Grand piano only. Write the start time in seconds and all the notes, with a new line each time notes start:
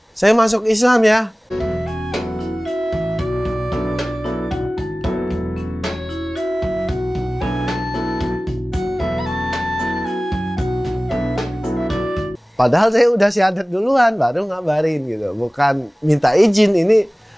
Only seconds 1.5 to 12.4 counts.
Already playing: F#3 B3 E4 A4
2.13 F#3 B3 E4 A4
3.72 F#3 B3 E4 A4
4.24 F#3 B3 E4 A4
4.51 F#5
4.77 A5
5.04 F#3 B3 E4 A4
7.41 F#3 B3 E4 A4
7.94 F#3 B3 E4 A4
8.99 F#3 B3 E4 A4
9.79 F#3 B3 E4 A4
11.10 F#3 B3 E4 A4
11.63 F#3 B3 E4 A4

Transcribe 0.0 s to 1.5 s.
Saya masuk Islam ya.